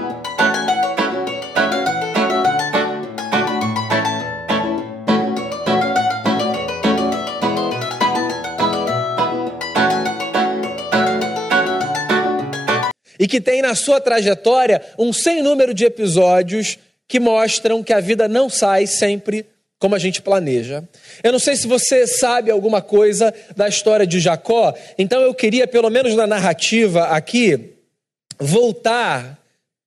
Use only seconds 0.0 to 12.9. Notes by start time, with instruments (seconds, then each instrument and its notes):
0.10 steel-string acoustic guitar E2
0.24 mandolin B5
0.38 steel-string acoustic guitar E3 A3 C#4 F#4, mandolin A3 E4 C#5 F#5 A5, five-string banjo A3 C#4 E4
0.54 mandolin G#5
0.68 steel-string acoustic guitar E3, mandolin F#5
0.83 mandolin C#5
0.97 steel-string acoustic guitar E3 A3 C#4 F#4, mandolin A3 E4 C#5 F#5, five-string banjo A3 C#4 E4
1.12 steel-string acoustic guitar C#4 F#4
1.27 steel-string acoustic guitar E2, mandolin C#5
1.42 mandolin D5
1.55 steel-string acoustic guitar E3 A3 C#4 F#4, mandolin A3 E4 C#5 E5 F#5, five-string banjo A3 C#4 E4
1.71 steel-string acoustic guitar C#4 F#4, mandolin F5
1.86 steel-string acoustic guitar E3, mandolin F#5
2.01 mandolin A4
2.14 steel-string acoustic guitar E3 A3 C#4 F#4, mandolin A3 E4 C#5 F#5, five-string banjo A3 C#4 E4
2.29 steel-string acoustic guitar C#4 F#4, mandolin E5
2.44 steel-string acoustic guitar D3, mandolin F#5
2.59 mandolin A5
2.73 steel-string acoustic guitar D3 A3 D4 F#4, mandolin A3 F#4 D5 A5, five-string banjo A3 D4 F#4
3.03 steel-string acoustic guitar A2
3.18 mandolin G#5
3.32 steel-string acoustic guitar D3 A3 D4 F#4, mandolin A3 F#4 D5 A5, five-string banjo A3 D4 F#4
3.47 steel-string acoustic guitar D4 F#4, mandolin B5
3.61 steel-string acoustic guitar A2, mandolin C#6
3.76 mandolin B5
3.90 steel-string acoustic guitar E3 A3 C#4 E4, mandolin A3 E4 C#5 A5, five-string banjo A3 C#4 E4
4.05 mandolin A5
4.20 steel-string acoustic guitar E2
4.48 steel-string acoustic guitar E3 A3 C#4 E4, mandolin A3 E4 C#5 A5, five-string banjo A3 C#4 E4
4.63 steel-string acoustic guitar C#4 E4
4.78 steel-string acoustic guitar A2
5.07 steel-string acoustic guitar E3 A3 C#4 F#4, five-string banjo A3 C#4 E4
5.22 steel-string acoustic guitar C#4 F#4
5.36 steel-string acoustic guitar E2, mandolin C#5
5.52 mandolin D5
5.66 steel-string acoustic guitar E3 A3 C#4 F#4, five-string banjo A3 C#4 E4, mandolin E5
5.81 steel-string acoustic guitar C#4 F#4, mandolin F5
5.96 steel-string acoustic guitar A2, mandolin F#5
6.10 mandolin F5
6.24 steel-string acoustic guitar E3 A3 C#4 F#4, five-string banjo A3 C#4 E4, mandolin E5
6.39 steel-string acoustic guitar C#4 F#4, mandolin D5
6.54 steel-string acoustic guitar E2, mandolin C#5
6.68 mandolin B4
6.83 steel-string acoustic guitar E3 A3 C#4 F#4, five-string banjo A3 C#4 E4, mandolin C#5
6.98 steel-string acoustic guitar C#4 F#4, mandolin D5
7.12 steel-string acoustic guitar E2, mandolin E5
7.27 mandolin D5
7.42 steel-string acoustic guitar E3 G#3 B3 E4, five-string banjo B3 E4, mandolin C#5
7.57 mandolin C5
7.71 steel-string acoustic guitar B2, mandolin B4
7.81 mandolin E5
7.91 mandolin G#5
8.00 steel-string acoustic guitar E3 G#3 B3 E4, five-string banjo B3 E4, mandolin B5
8.14 steel-string acoustic guitar B3 E4, mandolin A5
8.29 steel-string acoustic guitar E2, mandolin G#5
8.44 mandolin F#5
8.58 steel-string acoustic guitar E3 G#3 B3 E4, five-string banjo B3 E4, mandolin E5
8.73 mandolin D5
8.87 steel-string acoustic guitar B2, mandolin E5
9.17 steel-string acoustic guitar E3 G#3 B3 E4, five-string banjo B3 E4
9.32 steel-string acoustic guitar B3 E4
9.47 steel-string acoustic guitar E2
9.61 mandolin B5
9.75 steel-string acoustic guitar E3 A3 C#4 F#4, mandolin A3 E4 C#5 F#5 A5, five-string banjo A3 C#4 E4
9.90 mandolin G#5
10.05 steel-string acoustic guitar E3, mandolin F#5
10.20 mandolin C#5
10.33 steel-string acoustic guitar E3 A3 C#4 F#4, mandolin A3 E4 C#5 F#5, five-string banjo A3 C#4 E4
10.63 steel-string acoustic guitar E2, mandolin C#5
10.78 mandolin D5
10.92 steel-string acoustic guitar E3 A3 C#4 F#4, mandolin A3 E4 C#5 E5 F#5, five-string banjo A3 C#4 E4
11.06 mandolin F5
11.21 steel-string acoustic guitar E3, mandolin F#5
11.36 mandolin A4
11.50 steel-string acoustic guitar E3 A3 C#4 F#4, mandolin A3 E4 C#5 F#5, five-string banjo A3 C#4 E4
11.65 steel-string acoustic guitar C#4 F#4, mandolin E5
11.80 steel-string acoustic guitar D3, mandolin F#5
11.95 mandolin A5
12.09 steel-string acoustic guitar D3 A3 D4 F#4, mandolin A3 F#4 D5 A5, five-string banjo A3 D4 F#4
12.24 steel-string acoustic guitar D4 F#4
12.39 steel-string acoustic guitar C#3
12.53 mandolin G#5
12.67 steel-string acoustic guitar B2, mandolin A3 F#4 D5 A5, five-string banjo A3 D4 F#4
12.83 mandolin B5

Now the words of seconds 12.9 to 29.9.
e que tem na sua trajetória um sem número de episódios que mostram que a vida não sai sempre como a gente planeja. Eu não sei se você sabe alguma coisa da história de Jacó, então eu queria, pelo menos na narrativa aqui, voltar